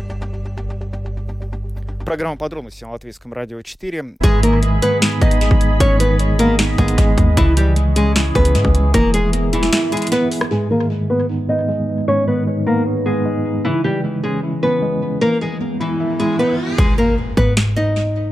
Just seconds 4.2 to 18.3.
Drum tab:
HH |x---x---x---x---x---x-x-x---x---|x---x---x---x---x---x-x-x---x---|x---x---x---x---x---x-x-x---x---|x---x---x---x---x---xxxxx---o---|
SD |----------------o---------------|----------------o---------------|----------------o---------------|--------------o-o-------------r-|
BD |o-------------------o-----o-----|o-------------------o---o---o---|o-------------------o-----o-----|o-------------------------------|

HH |--------------------------------|--------------------------------|--------------------------------|--------------------------------|
SD |--------------------------------|--------------------------------|--------------------------------|--------------------------------|
BD |--------------------------------|--------------------------------|--------------------------------|--------------------------------|

HH |--------------------------------|
SD |----------------o---------------|
BD |o-----------o-------------------|